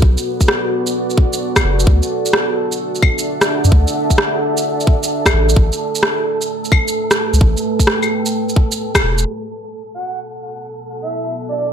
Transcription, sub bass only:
0.02 0.17 B1 loud
1.64 1.86 F#1 medium
1.87 2.01 D2 loud
3.64 3.71 F#2 medium
3.72 3.86 D2 loud
5.33 5.55 A1 medium
5.56 5.71 A1 loud
7.33 7.40 C#2 medium
7.41 7.55 A1 loud
9.03 9.25 E1 medium

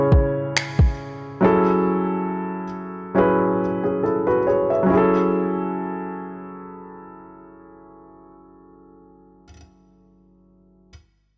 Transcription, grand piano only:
0.00 0.90 C#3 medium
0.00 0.90 C#4 medium
0.00 0.91 E4 medium
0.00 0.91 G#4 medium
0.00 0.92 C#5 medium
1.41 2.64 F#3 medium
1.41 2.64 C#4 medium
1.41 2.65 E4 medium
1.41 2.65 G#4 medium
1.41 2.66 A4 medium
3.15 4.38 F#3 medium
3.15 3.59 C#4 medium
3.15 3.60 E4 medium
3.15 3.60 G#4 medium
3.15 3.61 B4 medium
3.84 4.03 C#4 soft
3.84 4.02 G#4 medium
4.03 4.26 E4 soft
4.03 4.26 A4 medium
4.27 4.46 F#4 medium
4.27 4.46 B4 medium
4.47 4.69 G#4 medium
4.47 4.69 C#5 medium
4.70 5.12 B4 soft
4.70 5.12 E5 medium
4.83 9.42 F#3 medium
4.83 9.46 C#4 medium
4.90 9.50 E4 medium
4.90 9.53 G#4 medium
4.97 9.57 A4 medium

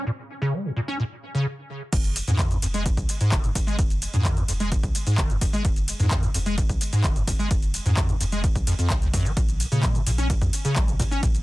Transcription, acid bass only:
0.07 0.10 A#2 medium
0.42 0.55 C#3 loud
0.53 0.66 G#3 medium
0.65 0.71 A#2 loud
0.76 0.80 A#2 medium
0.88 0.98 C#4 loud
1.00 1.03 A#2 medium
1.35 1.46 C#3 loud
1.93 1.97 F2 medium
2.28 2.41 G#2 loud
2.39 2.52 D#3 medium
2.51 2.57 F2 loud
2.62 2.66 F2 medium
2.74 2.84 G#3 loud
2.86 2.90 F2 medium
3.21 3.34 G#2 loud
3.32 3.45 D#3 medium
3.44 3.50 F2 loud
3.55 3.59 F2 medium
3.67 3.77 G#3 medium
3.79 3.83 F2 medium
4.14 4.27 G#2 loud
4.25 4.38 D#3 medium
4.37 4.43 F2 loud
4.48 4.52 F2 medium
4.60 4.70 G#3 loud
4.72 4.76 F2 medium
5.07 5.20 G#2 loud
5.18 5.31 D#3 medium
5.30 5.36 F2 loud
5.41 5.45 F2 medium
5.53 5.63 G#3 loud
5.65 5.69 F2 medium
6.00 6.13 G#2 loud
6.11 6.24 D#3 medium
6.23 6.29 F2 loud
6.34 6.38 F2 medium
6.46 6.56 G#3 loud
6.58 6.62 F2 medium
6.93 7.06 G#2 loud
7.04 7.17 D#3 medium
7.16 7.22 F2 loud
7.28 7.31 F2 medium
7.39 7.49 G#3 loud
7.51 7.55 F2 medium
7.86 7.99 G#2 loud
7.97 8.11 D#3 medium
8.09 8.15 F2 loud
8.21 8.24 F2 medium
8.32 8.42 G#3 loud
8.44 8.48 F2 medium
8.67 8.73 F2 loud
8.79 8.92 F2 loud
8.90 8.94 D#3 loud
9.02 9.08 D#2 medium
9.14 9.27 F#2 loud
9.25 9.32 F3 medium
9.37 9.41 A#2 medium
9.72 9.85 C#3 loud
9.83 9.96 G#3 medium
9.95 10.01 A#2 loud
10.07 10.10 A#2 medium
10.18 10.28 C#4 loud
10.30 10.34 A#2 medium
10.65 10.78 C#3 loud
10.76 10.90 G#3 medium
10.88 10.94 A#2 loud
11.00 11.03 A#2 medium
11.11 11.21 C#4 loud
11.23 11.27 A#2 medium

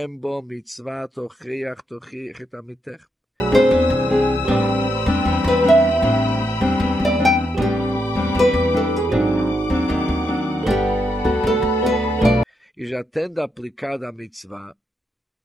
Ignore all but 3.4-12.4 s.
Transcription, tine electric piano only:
3.40 3.69 A3 soft
3.40 3.68 F#4 soft
3.40 3.70 C#5 soft
3.40 3.71 D5 medium
3.70 4.46 G#4 soft
3.70 4.47 C5 soft
3.70 4.48 D5 soft
4.45 7.52 G4 medium
4.45 7.53 B4 medium
4.49 7.54 C5 medium
4.49 7.55 D5 medium
7.54 9.07 G4 soft
7.54 9.09 B4 soft
7.59 9.10 C4 soft
7.59 9.11 D5 medium
9.09 10.62 F#4 soft
9.09 10.63 C5 soft
9.13 10.65 D#4 medium
9.13 10.64 D5 soft
10.63 11.79 A4 medium
10.63 11.80 B4 soft
10.67 11.81 D5 soft
10.67 11.82 F#5 medium
11.81 12.18 A4 soft
11.81 12.20 B4 soft
11.81 12.22 D5 soft
11.81 12.22 F#5 soft
12.19 12.43 A4 medium
12.19 12.43 B4 soft
12.23 12.43 D5 soft
12.23 12.43 F5 medium

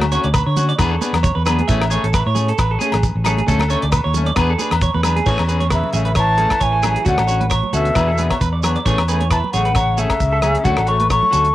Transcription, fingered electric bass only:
0.00 0.16 D2 loud
0.24 0.41 D2 medium
0.47 0.72 D3 medium
0.79 0.96 E2 medium
1.13 1.31 E2 medium
1.36 1.61 E2 medium
1.69 1.96 A1 loud
2.04 2.21 A1 medium
2.26 2.51 A2 medium
2.59 2.76 A1 medium
2.93 3.10 A1 medium
3.15 3.40 A1 medium
3.48 3.75 D2 medium
3.83 4.00 D2 medium
4.05 4.30 D#2 medium
4.36 4.54 E2 medium
4.72 4.89 E2 medium
4.95 5.20 E2 medium
5.27 5.36 A1 medium
5.39 5.81 E2 medium
5.94 6.45 A1 medium
6.61 6.96 A1 medium
7.06 7.16 D2 loud
7.18 7.60 A1 medium
7.73 7.90 D2 medium
7.96 8.30 E2 medium
8.41 8.75 E2 medium
8.86 8.95 A1 medium
8.98 9.40 E2 medium
9.54 10.05 A1 medium
10.21 10.55 C#2 medium
10.65 10.75 D2 medium
10.78 11.20 A1 medium
11.33 11.50 D2 medium

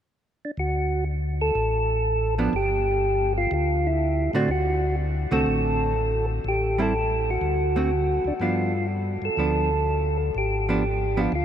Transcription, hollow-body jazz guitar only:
2.38 2.52 F3 medium
2.38 2.52 B3 medium
2.38 2.53 D4 medium
4.34 4.48 D3 medium
4.34 4.48 A3 medium
4.34 4.48 C4 medium
4.34 4.48 F#4 medium
5.31 5.93 D3 medium
5.31 5.93 A3 medium
5.31 5.93 C4 medium
5.31 5.93 F#4 medium
6.78 6.92 G3 medium
6.78 6.92 C4 medium
6.78 6.93 E4 medium
7.76 7.90 D3 medium
7.76 7.90 A3 medium
7.76 7.90 C4 medium
7.76 7.90 F#4 medium
8.41 8.71 F3 soft
8.41 8.71 B3 soft
8.41 8.71 D4 medium
9.38 9.68 F3 soft
9.38 9.69 B3 soft
9.38 9.69 D4 medium
10.69 10.83 F3 medium
10.69 10.83 B3 medium
10.69 10.83 D4 medium
11.17 11.31 F3 medium
11.17 11.31 B3 medium
11.17 11.31 D4 medium

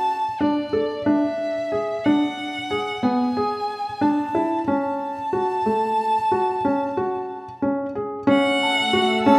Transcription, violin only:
0.00 0.43 A5 medium
0.41 1.06 D5 medium
1.06 2.06 E5 medium
2.04 3.04 F#5 medium
3.03 4.03 G#5 medium
4.02 4.67 A5 medium
4.68 7.58 A5 medium
8.29 9.22 F#5 loud
9.25 9.38 A5 loud

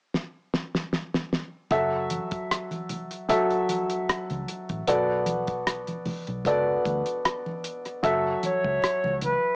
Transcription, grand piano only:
1.71 2.70 F#3 medium
1.71 2.70 F#4 medium
1.71 2.70 A4 medium
1.71 2.71 E5 medium
3.29 4.28 F#3 medium
3.29 4.28 F#4 medium
3.29 4.29 A4 medium
3.29 4.29 E5 medium
4.88 5.87 B3 medium
4.88 5.87 F#4 medium
4.88 5.87 A4 medium
4.88 5.87 D5 medium
6.46 7.45 B3 medium
6.46 7.45 F#4 medium
6.46 7.45 A4 medium
6.46 7.45 D5 medium
8.03 9.02 F#3 medium
8.03 9.02 F#4 medium
8.03 9.02 A4 medium
8.03 9.03 E5 medium

